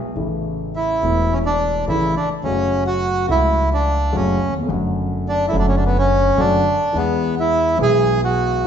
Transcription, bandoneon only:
0.76 E4
1.33 C#4
1.46 D4
1.89 E4
2.17 D4
2.44 C#4
2.87 F#4
3.31 E4
3.74 D4
4.16 C#4
5.29 D4
5.48 E4
5.59 D4
5.69 C#4
5.77 D4
5.86 B3
5.99 C#4
6.40 D4
6.96 B3
7.40 E4
7.82 G#4
8.24 F#4

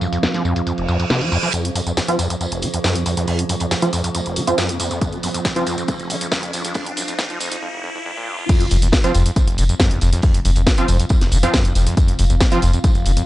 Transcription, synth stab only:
2.08 F3 C4 F4
3.82 F3 C4 F4
4.47 F3 C4 F4
5.56 F3 C4 F4
9.04 F3 C4 F4
10.78 F3 C4 F4
11.43 F3 C4 F4
12.52 F3 C4 F4

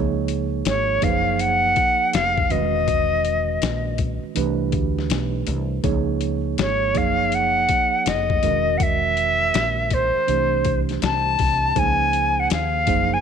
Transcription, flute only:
0.67 C#5
1.03 F5
1.36 F5
1.40 F#5
2.14 F5
2.51 D#5
6.60 C#5
6.97 F5
7.34 F#5
8.08 D#5
8.77 F#5
8.82 E5
9.93 C5
11.04 A5
11.78 G#5
12.39 F#5
12.52 F5
13.13 G#5

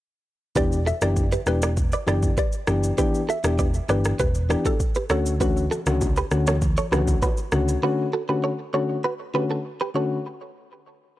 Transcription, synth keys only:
0.55 E3 B3 D4 G4
1.02 E3 B3 D4 G4
1.46 E3 B3 D4 G4
2.07 E3 B3 D4 G4
2.67 E3 B3 D4 G4
2.98 E3 B3 D4 G4
3.44 E3 B3 D4 G4
3.89 E3 B3 D4 G4
4.49 E3 B3 D4 G4
5.10 D3 A3 C#4 F#4
5.40 D3 A3 C#4 F#4
5.86 D3 A3 C#4 F#4
6.31 D3 A3 C#4 F#4
6.92 D3 A3 C#4 F#4
7.52 D3 A3 C#4 F#4
7.83 D3 A3 C#4 F#4
8.29 D3 A3 C#4 F#4
8.73 D3 A3 C#4 F#4
9.34 D3 A3 C#4 F#4
9.94 D3 A3 C#4 F#4

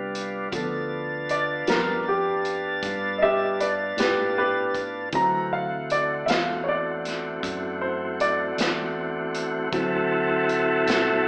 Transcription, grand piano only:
Already playing: F3 B3 A4 F5
0.52 F3 B3 A4
1.31 D5
1.67 F3 G3 B3 A#4
2.08 G4
3.18 D#5
3.22 G4 E5
3.60 B4 D5
3.99 G4 B4
4.38 G4 B4
5.12 E3 F#3 C4 A#5
5.53 F5
5.92 D5
6.26 E5 F5
6.64 C#5
6.69 D5
7.81 C5
8.21 D5
9.71 E3 F#3 C4

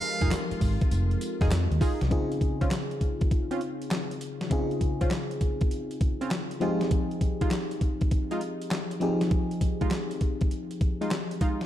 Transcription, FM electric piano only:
Already playing: C4 D#4 G4 A4 A#4
2.10 C#3 C4 D#4 F4 G#4
4.50 C#3 C4 D#4 F4 G#4
6.60 F3 C4 D#4 G4 G#4
9.00 F3 C4 D#4 G4 G#4

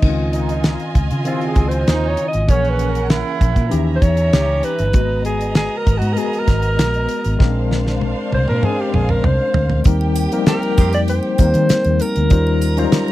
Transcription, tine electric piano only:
0.01 D#3 C4 C#4 D#4
0.10 F4
1.25 C#3 D#3 C4 E4
1.33 F4
2.48 E3 A#3 C#4 G#4
3.70 E3 C#4 D#4 G4
4.93 G#3 A#3 F#4 B4
5.00 B3
6.16 G#3 B3 F#4 G#4
6.24 A#4
7.39 G#3 C4 C#4 A#4
7.46 D4
8.62 G#3 C4 C#4 A#4
8.70 D4
9.85 G3 A#3 C4 D#4 A#4
10.32 F3 A#3 C4 D#4 A#4
10.38 G3
11.39 G3 A#3 C4 D#4 A#4
12.30 G3 C#4 D#4 F4 C5
12.77 F#3 C#4 D#4 F4 C5
12.83 G3

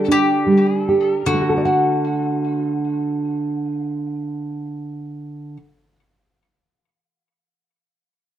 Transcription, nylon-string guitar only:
Already playing: D3 G3
0.08 D4
0.47 G3
0.89 G4
1.26 D3
1.34 A3
1.42 F#4
1.49 A4
1.57 D5
1.65 F#5

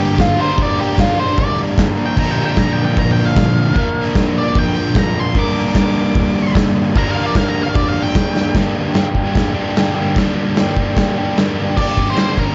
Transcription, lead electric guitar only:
0.00 G4
0.21 F4
0.41 C5
0.62 D5
0.80 G4
1.00 F4
1.19 C5
1.39 D5
2.06 G5
2.19 A#5
2.31 G5
2.45 G5
2.59 A#5
2.73 G5
2.85 G5
2.98 A#5
3.12 G5
3.25 F5
4.38 D5
4.58 G5
4.98 A#5
5.19 C6
5.39 D6
5.77 D6
6.98 A#5
7.10 F5
7.26 D5
7.36 F5
7.49 A#5
7.62 F5
7.75 D5
7.88 F5
8.02 G5
11.77 D5
12.10 C5
12.20 C5
12.39 A#4

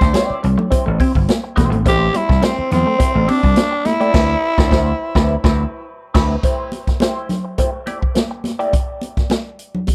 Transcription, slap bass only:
0.01 D2
0.30 muted slap bass stroke
0.44 C2
0.72 muted slap bass stroke
0.87 A1
1.16 G1
1.57 E1
1.73 G#1
1.86 A1
2.29 C2
2.59 muted slap bass stroke
2.72 E2
3.00 muted slap bass stroke
3.15 A1
3.44 C2
4.14 D2
4.58 D2
4.72 D2
5.15 D2
5.44 D2
6.15 D2

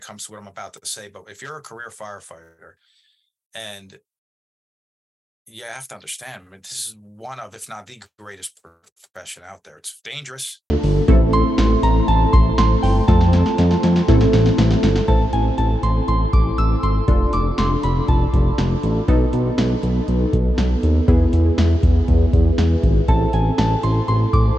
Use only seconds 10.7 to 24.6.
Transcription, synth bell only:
11.33 C6
11.83 A#5
12.08 A5
12.33 C6
12.58 C6
12.83 G5
13.08 A5
15.08 A5
15.33 G#5
15.58 A5
15.83 C6
16.08 C6
16.33 D6
16.58 E6
16.83 C6
17.33 D6
17.58 C6
17.84 B5
18.08 A5
23.09 A5
23.33 G#5
23.58 A5
23.83 C6
24.08 C6
24.33 D6

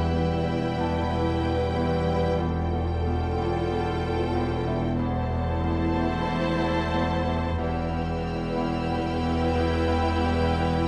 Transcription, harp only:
Already playing: E2 B3
0.12 E2
0.45 E2
0.78 E2
1.10 E2
1.42 E2
1.75 E2
2.08 E2
2.41 E2
2.73 E2
3.06 E2
3.37 E2
3.70 E2
4.02 E2
4.35 E2
4.67 E2
4.99 E2
5.31 E2
5.64 E2
5.97 E2
6.29 E2
6.61 E2
6.93 E2
7.26 E2
7.58 E2
7.91 E2
8.24 E2
8.57 E2
8.90 E2
9.22 E2
9.55 E2
9.88 E2
10.20 E2
10.54 E2

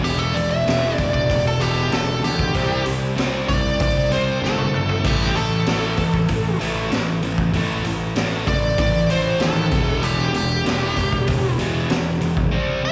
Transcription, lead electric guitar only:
0.04 G4
0.19 A4
0.34 D5
0.51 E5
0.95 D5
1.13 D5
1.47 A4
1.62 G4
1.93 A4
2.24 G4
3.48 D5
3.82 D5
4.13 C5
4.44 A4
5.06 G4
5.37 A4
8.48 D5
8.80 D5
9.11 C5
9.42 A4
10.04 G4
10.36 G4
12.85 E5

